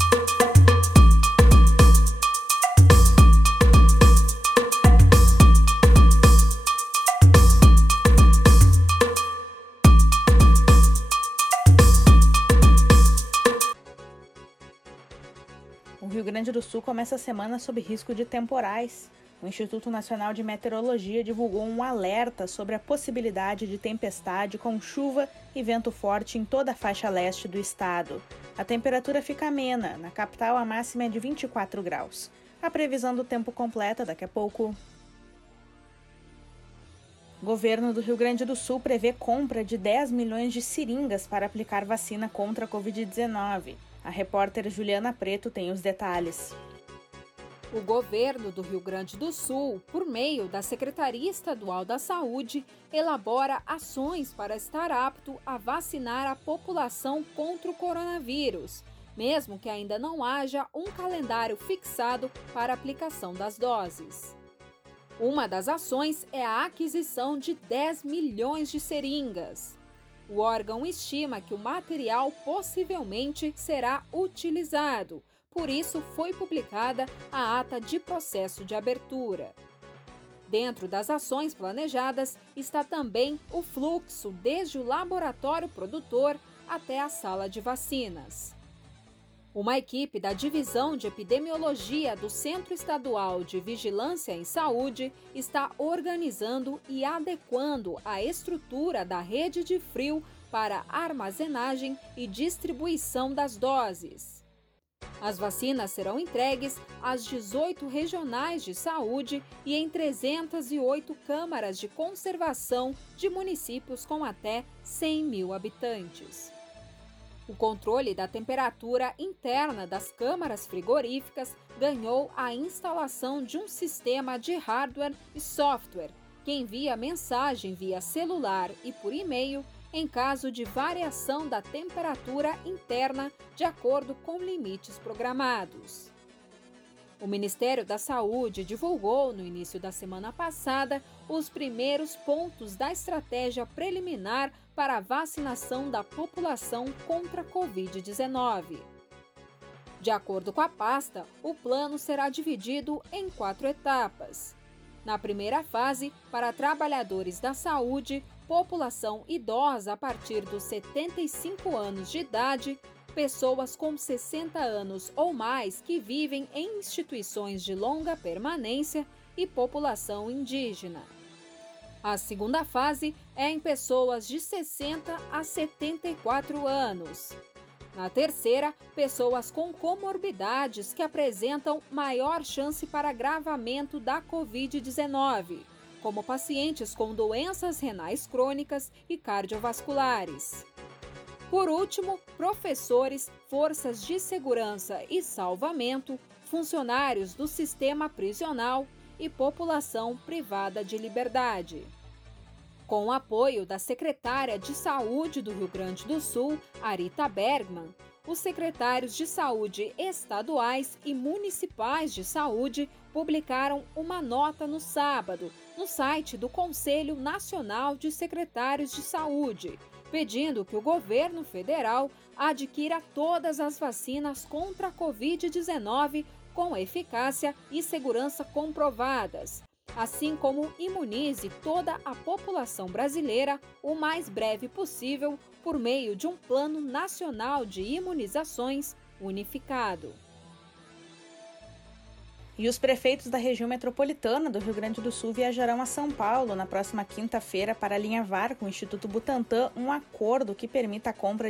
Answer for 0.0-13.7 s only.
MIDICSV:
0, 0, Header, 1, 2, 480
1, 0, Start_track
1, 0, Tempo, 555556
1, 826, Time_signature, 4, 2, 24, 8
1, 11867, End_track
2, 0, Start_track
2, 0, Title_t, "Drums"
2, 1, Note_on_c, 9, 82, 56
2, 5, Note_on_c, 9, 67, 77
2, 87, Note_off_c, 9, 82, 0
2, 91, Note_off_c, 9, 67, 0
2, 104, Note_on_c, 9, 82, 51
2, 106, Note_on_c, 9, 37, 102
2, 190, Note_off_c, 9, 82, 0
2, 193, Note_off_c, 9, 37, 0
2, 240, Note_on_c, 9, 82, 97
2, 243, Note_on_c, 9, 67, 69
2, 326, Note_off_c, 9, 82, 0
2, 330, Note_off_c, 9, 67, 0
2, 346, Note_on_c, 9, 37, 89
2, 347, Note_on_c, 9, 82, 85
2, 356, Note_on_c, 9, 77, 90
2, 432, Note_off_c, 9, 37, 0
2, 433, Note_off_c, 9, 82, 0
2, 442, Note_off_c, 9, 77, 0
2, 476, Note_on_c, 9, 45, 88
2, 478, Note_on_c, 9, 82, 59
2, 562, Note_off_c, 9, 45, 0
2, 565, Note_off_c, 9, 82, 0
2, 586, Note_on_c, 9, 37, 93
2, 589, Note_on_c, 9, 82, 53
2, 593, Note_on_c, 9, 67, 71
2, 672, Note_off_c, 9, 37, 0
2, 676, Note_off_c, 9, 82, 0
2, 679, Note_off_c, 9, 67, 0
2, 720, Note_on_c, 9, 82, 92
2, 807, Note_off_c, 9, 82, 0
2, 827, Note_on_c, 9, 36, 127
2, 828, Note_on_c, 9, 67, 82
2, 828, Note_on_c, 9, 82, 98
2, 913, Note_off_c, 9, 36, 0
2, 914, Note_off_c, 9, 67, 0
2, 915, Note_off_c, 9, 82, 0
2, 957, Note_on_c, 9, 82, 50
2, 1043, Note_off_c, 9, 82, 0
2, 1064, Note_on_c, 9, 67, 80
2, 1068, Note_on_c, 9, 82, 54
2, 1151, Note_off_c, 9, 67, 0
2, 1154, Note_off_c, 9, 82, 0
2, 1198, Note_on_c, 9, 36, 97
2, 1200, Note_on_c, 9, 37, 117
2, 1200, Note_on_c, 9, 82, 90
2, 1284, Note_off_c, 9, 36, 0
2, 1286, Note_off_c, 9, 37, 0
2, 1287, Note_off_c, 9, 82, 0
2, 1306, Note_on_c, 9, 82, 83
2, 1307, Note_on_c, 9, 36, 96
2, 1312, Note_on_c, 9, 67, 72
2, 1393, Note_off_c, 9, 82, 0
2, 1394, Note_off_c, 9, 36, 0
2, 1398, Note_off_c, 9, 67, 0
2, 1441, Note_on_c, 9, 82, 62
2, 1527, Note_off_c, 9, 82, 0
2, 1547, Note_on_c, 9, 46, 59
2, 1547, Note_on_c, 9, 82, 45
2, 1548, Note_on_c, 9, 36, 99
2, 1548, Note_on_c, 9, 37, 85
2, 1552, Note_on_c, 9, 67, 73
2, 1634, Note_off_c, 9, 37, 0
2, 1634, Note_off_c, 9, 46, 0
2, 1634, Note_off_c, 9, 82, 0
2, 1635, Note_off_c, 9, 36, 0
2, 1638, Note_off_c, 9, 67, 0
2, 1681, Note_on_c, 9, 82, 105
2, 1767, Note_off_c, 9, 82, 0
2, 1784, Note_on_c, 9, 82, 71
2, 1870, Note_off_c, 9, 82, 0
2, 1921, Note_on_c, 9, 82, 55
2, 1924, Note_on_c, 9, 67, 77
2, 2008, Note_off_c, 9, 82, 0
2, 2011, Note_off_c, 9, 67, 0
2, 2024, Note_on_c, 9, 82, 49
2, 2111, Note_off_c, 9, 82, 0
2, 2158, Note_on_c, 9, 82, 99
2, 2162, Note_on_c, 9, 67, 68
2, 2245, Note_off_c, 9, 82, 0
2, 2248, Note_off_c, 9, 67, 0
2, 2266, Note_on_c, 9, 82, 85
2, 2275, Note_on_c, 9, 77, 91
2, 2352, Note_off_c, 9, 82, 0
2, 2362, Note_off_c, 9, 77, 0
2, 2395, Note_on_c, 9, 45, 86
2, 2398, Note_on_c, 9, 82, 62
2, 2482, Note_off_c, 9, 45, 0
2, 2485, Note_off_c, 9, 82, 0
2, 2505, Note_on_c, 9, 37, 97
2, 2509, Note_on_c, 9, 36, 92
2, 2509, Note_on_c, 9, 46, 74
2, 2509, Note_on_c, 9, 82, 53
2, 2512, Note_on_c, 9, 67, 71
2, 2592, Note_off_c, 9, 37, 0
2, 2595, Note_off_c, 9, 46, 0
2, 2595, Note_off_c, 9, 82, 0
2, 2596, Note_off_c, 9, 36, 0
2, 2599, Note_off_c, 9, 67, 0
2, 2640, Note_on_c, 9, 82, 90
2, 2726, Note_off_c, 9, 82, 0
2, 2746, Note_on_c, 9, 36, 127
2, 2747, Note_on_c, 9, 67, 80
2, 2747, Note_on_c, 9, 82, 94
2, 2833, Note_off_c, 9, 36, 0
2, 2833, Note_off_c, 9, 67, 0
2, 2834, Note_off_c, 9, 82, 0
2, 2876, Note_on_c, 9, 82, 51
2, 2963, Note_off_c, 9, 82, 0
2, 2984, Note_on_c, 9, 67, 77
2, 2988, Note_on_c, 9, 82, 56
2, 3070, Note_off_c, 9, 67, 0
2, 3074, Note_off_c, 9, 82, 0
2, 3117, Note_on_c, 9, 36, 96
2, 3119, Note_on_c, 9, 37, 115
2, 3120, Note_on_c, 9, 82, 88
2, 3204, Note_off_c, 9, 36, 0
2, 3206, Note_off_c, 9, 37, 0
2, 3206, Note_off_c, 9, 82, 0
2, 3226, Note_on_c, 9, 82, 79
2, 3227, Note_on_c, 9, 36, 99
2, 3231, Note_on_c, 9, 67, 77
2, 3312, Note_off_c, 9, 82, 0
2, 3313, Note_off_c, 9, 36, 0
2, 3317, Note_off_c, 9, 67, 0
2, 3360, Note_on_c, 9, 82, 61
2, 3446, Note_off_c, 9, 82, 0
2, 3466, Note_on_c, 9, 37, 82
2, 3466, Note_on_c, 9, 46, 62
2, 3466, Note_on_c, 9, 82, 44
2, 3468, Note_on_c, 9, 36, 92
2, 3471, Note_on_c, 9, 67, 78
2, 3552, Note_off_c, 9, 46, 0
2, 3552, Note_off_c, 9, 82, 0
2, 3553, Note_off_c, 9, 37, 0
2, 3554, Note_off_c, 9, 36, 0
2, 3558, Note_off_c, 9, 67, 0
2, 3600, Note_on_c, 9, 82, 105
2, 3686, Note_off_c, 9, 82, 0
2, 3703, Note_on_c, 9, 82, 70
2, 3790, Note_off_c, 9, 82, 0
2, 3840, Note_on_c, 9, 82, 57
2, 3844, Note_on_c, 9, 67, 78
2, 3927, Note_off_c, 9, 82, 0
2, 3930, Note_off_c, 9, 67, 0
2, 3944, Note_on_c, 9, 82, 51
2, 3946, Note_on_c, 9, 37, 103
2, 4030, Note_off_c, 9, 82, 0
2, 4033, Note_off_c, 9, 37, 0
2, 4079, Note_on_c, 9, 82, 98
2, 4081, Note_on_c, 9, 67, 70
2, 4165, Note_off_c, 9, 82, 0
2, 4168, Note_off_c, 9, 67, 0
2, 4184, Note_on_c, 9, 36, 97
2, 4185, Note_on_c, 9, 37, 84
2, 4186, Note_on_c, 9, 82, 89
2, 4195, Note_on_c, 9, 77, 87
2, 4270, Note_off_c, 9, 36, 0
2, 4271, Note_off_c, 9, 37, 0
2, 4272, Note_off_c, 9, 82, 0
2, 4281, Note_off_c, 9, 77, 0
2, 4314, Note_on_c, 9, 45, 91
2, 4317, Note_on_c, 9, 82, 59
2, 4401, Note_off_c, 9, 45, 0
2, 4404, Note_off_c, 9, 82, 0
2, 4424, Note_on_c, 9, 37, 96
2, 4427, Note_on_c, 9, 46, 76
2, 4427, Note_on_c, 9, 82, 51
2, 4429, Note_on_c, 9, 36, 95
2, 4432, Note_on_c, 9, 67, 70
2, 4510, Note_off_c, 9, 37, 0
2, 4514, Note_off_c, 9, 46, 0
2, 4514, Note_off_c, 9, 82, 0
2, 4515, Note_off_c, 9, 36, 0
2, 4518, Note_off_c, 9, 67, 0
2, 4560, Note_on_c, 9, 82, 91
2, 4646, Note_off_c, 9, 82, 0
2, 4666, Note_on_c, 9, 36, 127
2, 4666, Note_on_c, 9, 67, 83
2, 4667, Note_on_c, 9, 82, 97
2, 4752, Note_off_c, 9, 36, 0
2, 4753, Note_off_c, 9, 67, 0
2, 4753, Note_off_c, 9, 82, 0
2, 4795, Note_on_c, 9, 82, 51
2, 4882, Note_off_c, 9, 82, 0
2, 4903, Note_on_c, 9, 67, 78
2, 4906, Note_on_c, 9, 82, 58
2, 4990, Note_off_c, 9, 67, 0
2, 4993, Note_off_c, 9, 82, 0
2, 5037, Note_on_c, 9, 36, 97
2, 5039, Note_on_c, 9, 37, 121
2, 5040, Note_on_c, 9, 82, 90
2, 5123, Note_off_c, 9, 36, 0
2, 5125, Note_off_c, 9, 37, 0
2, 5126, Note_off_c, 9, 82, 0
2, 5146, Note_on_c, 9, 36, 98
2, 5146, Note_on_c, 9, 82, 83
2, 5150, Note_on_c, 9, 67, 73
2, 5232, Note_off_c, 9, 82, 0
2, 5233, Note_off_c, 9, 36, 0
2, 5237, Note_off_c, 9, 67, 0
2, 5279, Note_on_c, 9, 82, 64
2, 5366, Note_off_c, 9, 82, 0
2, 5385, Note_on_c, 9, 46, 63
2, 5385, Note_on_c, 9, 82, 45
2, 5386, Note_on_c, 9, 37, 81
2, 5387, Note_on_c, 9, 36, 94
2, 5391, Note_on_c, 9, 67, 74
2, 5472, Note_off_c, 9, 37, 0
2, 5472, Note_off_c, 9, 46, 0
2, 5472, Note_off_c, 9, 82, 0
2, 5473, Note_off_c, 9, 36, 0
2, 5477, Note_off_c, 9, 67, 0
2, 5518, Note_on_c, 9, 82, 104
2, 5605, Note_off_c, 9, 82, 0
2, 5622, Note_on_c, 9, 82, 69
2, 5709, Note_off_c, 9, 82, 0
2, 5760, Note_on_c, 9, 82, 57
2, 5764, Note_on_c, 9, 67, 81
2, 5846, Note_off_c, 9, 82, 0
2, 5850, Note_off_c, 9, 67, 0
2, 5862, Note_on_c, 9, 82, 49
2, 5949, Note_off_c, 9, 82, 0
2, 5998, Note_on_c, 9, 82, 100
2, 6002, Note_on_c, 9, 67, 67
2, 6084, Note_off_c, 9, 82, 0
2, 6089, Note_off_c, 9, 67, 0
2, 6105, Note_on_c, 9, 82, 91
2, 6115, Note_on_c, 9, 77, 94
2, 6192, Note_off_c, 9, 82, 0
2, 6201, Note_off_c, 9, 77, 0
2, 6234, Note_on_c, 9, 45, 90
2, 6237, Note_on_c, 9, 82, 60
2, 6321, Note_off_c, 9, 45, 0
2, 6323, Note_off_c, 9, 82, 0
2, 6344, Note_on_c, 9, 37, 96
2, 6347, Note_on_c, 9, 46, 72
2, 6347, Note_on_c, 9, 82, 53
2, 6348, Note_on_c, 9, 36, 94
2, 6352, Note_on_c, 9, 67, 68
2, 6430, Note_off_c, 9, 37, 0
2, 6434, Note_off_c, 9, 46, 0
2, 6434, Note_off_c, 9, 82, 0
2, 6435, Note_off_c, 9, 36, 0
2, 6438, Note_off_c, 9, 67, 0
2, 6478, Note_on_c, 9, 82, 88
2, 6564, Note_off_c, 9, 82, 0
2, 6585, Note_on_c, 9, 36, 127
2, 6586, Note_on_c, 9, 67, 79
2, 6586, Note_on_c, 9, 82, 95
2, 6672, Note_off_c, 9, 36, 0
2, 6672, Note_off_c, 9, 67, 0
2, 6672, Note_off_c, 9, 82, 0
2, 6715, Note_on_c, 9, 82, 52
2, 6801, Note_off_c, 9, 82, 0
2, 6824, Note_on_c, 9, 67, 78
2, 6826, Note_on_c, 9, 82, 55
2, 6911, Note_off_c, 9, 67, 0
2, 6912, Note_off_c, 9, 82, 0
2, 6957, Note_on_c, 9, 36, 93
2, 6959, Note_on_c, 9, 37, 117
2, 6959, Note_on_c, 9, 82, 90
2, 7043, Note_off_c, 9, 36, 0
2, 7045, Note_off_c, 9, 37, 0
2, 7046, Note_off_c, 9, 82, 0
2, 7065, Note_on_c, 9, 82, 82
2, 7066, Note_on_c, 9, 36, 97
2, 7071, Note_on_c, 9, 67, 74
2, 7152, Note_off_c, 9, 82, 0
2, 7153, Note_off_c, 9, 36, 0
2, 7158, Note_off_c, 9, 67, 0
2, 7198, Note_on_c, 9, 82, 60
2, 7285, Note_off_c, 9, 82, 0
2, 7305, Note_on_c, 9, 37, 82
2, 7305, Note_on_c, 9, 46, 62
2, 7305, Note_on_c, 9, 82, 44
2, 7307, Note_on_c, 9, 36, 94
2, 7312, Note_on_c, 9, 67, 75
2, 7391, Note_off_c, 9, 46, 0
2, 7391, Note_off_c, 9, 82, 0
2, 7392, Note_off_c, 9, 37, 0
2, 7393, Note_off_c, 9, 36, 0
2, 7399, Note_off_c, 9, 67, 0
2, 7437, Note_on_c, 9, 45, 96
2, 7439, Note_on_c, 9, 82, 103
2, 7523, Note_off_c, 9, 45, 0
2, 7526, Note_off_c, 9, 82, 0
2, 7543, Note_on_c, 9, 82, 70
2, 7629, Note_off_c, 9, 82, 0
2, 7679, Note_on_c, 9, 82, 58
2, 7684, Note_on_c, 9, 67, 75
2, 7766, Note_off_c, 9, 82, 0
2, 7770, Note_off_c, 9, 67, 0
2, 7783, Note_on_c, 9, 82, 50
2, 7786, Note_on_c, 9, 37, 108
2, 7869, Note_off_c, 9, 82, 0
2, 7872, Note_off_c, 9, 37, 0
2, 7918, Note_on_c, 9, 82, 96
2, 7921, Note_on_c, 9, 67, 72
2, 8004, Note_off_c, 9, 82, 0
2, 8008, Note_off_c, 9, 67, 0
2, 8506, Note_on_c, 9, 36, 127
2, 8506, Note_on_c, 9, 82, 93
2, 8507, Note_on_c, 9, 67, 80
2, 8592, Note_off_c, 9, 36, 0
2, 8593, Note_off_c, 9, 82, 0
2, 8594, Note_off_c, 9, 67, 0
2, 8636, Note_on_c, 9, 82, 49
2, 8722, Note_off_c, 9, 82, 0
2, 8745, Note_on_c, 9, 67, 80
2, 8746, Note_on_c, 9, 82, 59
2, 8831, Note_off_c, 9, 67, 0
2, 8832, Note_off_c, 9, 82, 0
2, 8877, Note_on_c, 9, 36, 96
2, 8878, Note_on_c, 9, 37, 112
2, 8879, Note_on_c, 9, 82, 87
2, 8963, Note_off_c, 9, 36, 0
2, 8965, Note_off_c, 9, 37, 0
2, 8966, Note_off_c, 9, 82, 0
2, 8986, Note_on_c, 9, 82, 86
2, 8987, Note_on_c, 9, 36, 97
2, 8992, Note_on_c, 9, 67, 72
2, 9072, Note_off_c, 9, 82, 0
2, 9073, Note_off_c, 9, 36, 0
2, 9078, Note_off_c, 9, 67, 0
2, 9119, Note_on_c, 9, 82, 63
2, 9205, Note_off_c, 9, 82, 0
2, 9226, Note_on_c, 9, 46, 63
2, 9226, Note_on_c, 9, 82, 44
2, 9227, Note_on_c, 9, 37, 79
2, 9228, Note_on_c, 9, 36, 95
2, 9232, Note_on_c, 9, 67, 72
2, 9313, Note_off_c, 9, 37, 0
2, 9313, Note_off_c, 9, 46, 0
2, 9313, Note_off_c, 9, 82, 0
2, 9314, Note_off_c, 9, 36, 0
2, 9319, Note_off_c, 9, 67, 0
2, 9360, Note_on_c, 9, 82, 98
2, 9446, Note_off_c, 9, 82, 0
2, 9464, Note_on_c, 9, 82, 74
2, 9550, Note_off_c, 9, 82, 0
2, 9601, Note_on_c, 9, 82, 56
2, 9605, Note_on_c, 9, 67, 77
2, 9687, Note_off_c, 9, 82, 0
2, 9692, Note_off_c, 9, 67, 0
2, 9705, Note_on_c, 9, 82, 50
2, 9791, Note_off_c, 9, 82, 0
2, 9839, Note_on_c, 9, 82, 100
2, 9843, Note_on_c, 9, 67, 70
2, 9926, Note_off_c, 9, 82, 0
2, 9930, Note_off_c, 9, 67, 0
2, 9946, Note_on_c, 9, 82, 86
2, 9957, Note_on_c, 9, 77, 92
2, 10032, Note_off_c, 9, 82, 0
2, 10043, Note_off_c, 9, 77, 0
2, 10075, Note_on_c, 9, 45, 90
2, 10078, Note_on_c, 9, 82, 59
2, 10161, Note_off_c, 9, 45, 0
2, 10164, Note_off_c, 9, 82, 0
2, 10184, Note_on_c, 9, 37, 97
2, 10188, Note_on_c, 9, 46, 74
2, 10188, Note_on_c, 9, 82, 51
2, 10189, Note_on_c, 9, 36, 96
2, 10193, Note_on_c, 9, 67, 68
2, 10270, Note_off_c, 9, 37, 0
2, 10274, Note_off_c, 9, 46, 0
2, 10274, Note_off_c, 9, 82, 0
2, 10275, Note_off_c, 9, 36, 0
2, 10280, Note_off_c, 9, 67, 0
2, 10319, Note_on_c, 9, 82, 92
2, 10406, Note_off_c, 9, 82, 0
2, 10426, Note_on_c, 9, 36, 127
2, 10426, Note_on_c, 9, 82, 94
2, 10428, Note_on_c, 9, 67, 76
2, 10512, Note_off_c, 9, 36, 0
2, 10513, Note_off_c, 9, 82, 0
2, 10514, Note_off_c, 9, 67, 0
2, 10555, Note_on_c, 9, 82, 52
2, 10641, Note_off_c, 9, 82, 0
2, 10665, Note_on_c, 9, 67, 78
2, 10666, Note_on_c, 9, 82, 59
2, 10751, Note_off_c, 9, 67, 0
2, 10752, Note_off_c, 9, 82, 0
2, 10797, Note_on_c, 9, 36, 91
2, 10798, Note_on_c, 9, 37, 115
2, 10798, Note_on_c, 9, 82, 87
2, 10883, Note_off_c, 9, 36, 0
2, 10884, Note_off_c, 9, 37, 0
2, 10885, Note_off_c, 9, 82, 0
2, 10905, Note_on_c, 9, 82, 82
2, 10907, Note_on_c, 9, 36, 96
2, 10912, Note_on_c, 9, 67, 75
2, 10991, Note_off_c, 9, 82, 0
2, 10993, Note_off_c, 9, 36, 0
2, 10998, Note_off_c, 9, 67, 0
2, 11038, Note_on_c, 9, 82, 62
2, 11125, Note_off_c, 9, 82, 0
2, 11145, Note_on_c, 9, 46, 63
2, 11145, Note_on_c, 9, 82, 43
2, 11146, Note_on_c, 9, 37, 85
2, 11147, Note_on_c, 9, 36, 97
2, 11152, Note_on_c, 9, 67, 74
2, 11231, Note_off_c, 9, 46, 0
2, 11231, Note_off_c, 9, 82, 0
2, 11232, Note_off_c, 9, 37, 0
2, 11234, Note_off_c, 9, 36, 0
2, 11238, Note_off_c, 9, 67, 0
2, 11279, Note_on_c, 9, 82, 100
2, 11365, Note_off_c, 9, 82, 0
2, 11383, Note_on_c, 9, 82, 73
2, 11470, Note_off_c, 9, 82, 0
2, 11520, Note_on_c, 9, 82, 57
2, 11524, Note_on_c, 9, 67, 76
2, 11607, Note_off_c, 9, 82, 0
2, 11610, Note_off_c, 9, 67, 0
2, 11623, Note_on_c, 9, 82, 48
2, 11626, Note_on_c, 9, 37, 106
2, 11710, Note_off_c, 9, 82, 0
2, 11712, Note_off_c, 9, 37, 0
2, 11759, Note_on_c, 9, 82, 105
2, 11762, Note_on_c, 9, 67, 70
2, 11845, Note_off_c, 9, 82, 0
2, 11849, Note_off_c, 9, 67, 0
2, 11867, End_track
0, 0, End_of_file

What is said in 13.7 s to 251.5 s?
O Rio Grande do Sul começa a semana sob risco de temporais. O Instituto Nacional de Meteorologia divulgou um alerta sobre a possibilidade de tempestade com chuva e vento forte em toda a faixa leste do estado. A temperatura fica amena, na capital a máxima é de 24 graus. A previsão do tempo completa daqui a pouco. Governo do Rio Grande do Sul prevê compra de 10 milhões de seringas para aplicar vacina contra a Covid-19. A repórter Juliana Preto tem os detalhes. O governo do Rio Grande do Sul, por meio da Secretaria Estadual da Saúde, elabora ações para estar apto a vacinar a população contra o coronavírus, mesmo que ainda não haja um calendário fixado para aplicação das doses. Uma das ações é a aquisição de 10 milhões de seringas. O órgão estima que o material possivelmente será utilizado, por isso foi publicada a ata de processo de abertura. Dentro das ações planejadas está também o fluxo desde o laboratório produtor até a sala de vacinas. Uma equipe da Divisão de Epidemiologia do Centro Estadual de Vigilância em Saúde está organizando e adequando a estrutura da rede de frio para armazenagem e distribuição das doses. As vacinas serão entregues às 18 regionais de saúde e em 308 câmaras de conservação de municípios com até 100 mil habitantes. O controle da temperatura interna das câmaras frigoríficas ganhou a instalação de um sistema de hardware e software que envia mensagem via celular e por e-mail em caso de variação da temperatura interna de acordo com limites programados. O Ministério da Saúde divulgou no início da semana passada os primeiros pontos da estratégia preliminar para a vacinação da população contra a Covid-19. De acordo com a pasta, o plano será dividido em quatro etapas. Na primeira fase, para trabalhadores da saúde, população idosa a partir dos 75 anos de idade, pessoas com 60 anos ou mais que vivem em instituições de longa permanência e população indígena. A segunda fase é em pessoas de 60 a 74 anos. Na terceira, pessoas com comorbidades que apresentam maior chance para agravamento da Covid-19, como pacientes com doenças renais crônicas e cardiovasculares. Por último, professores, forças de segurança e salvamento, funcionários do sistema prisional e população privada de liberdade. Com o apoio da secretária de Saúde do Rio Grande do Sul, Arita Bergman, os secretários de saúde estaduais e municipais de saúde publicaram uma nota no sábado no site do Conselho Nacional de Secretários de Saúde, pedindo que o governo federal adquira todas as vacinas contra a Covid-19 com eficácia e segurança comprovadas, assim como imunize toda a população brasileira o mais breve possível por meio de um Plano Nacional de Imunizações unificado. E os prefeitos da região metropolitana do Rio Grande do Sul viajarão a São Paulo na próxima quinta-feira para alinhavar com o Instituto Butantan um acordo que permita a compra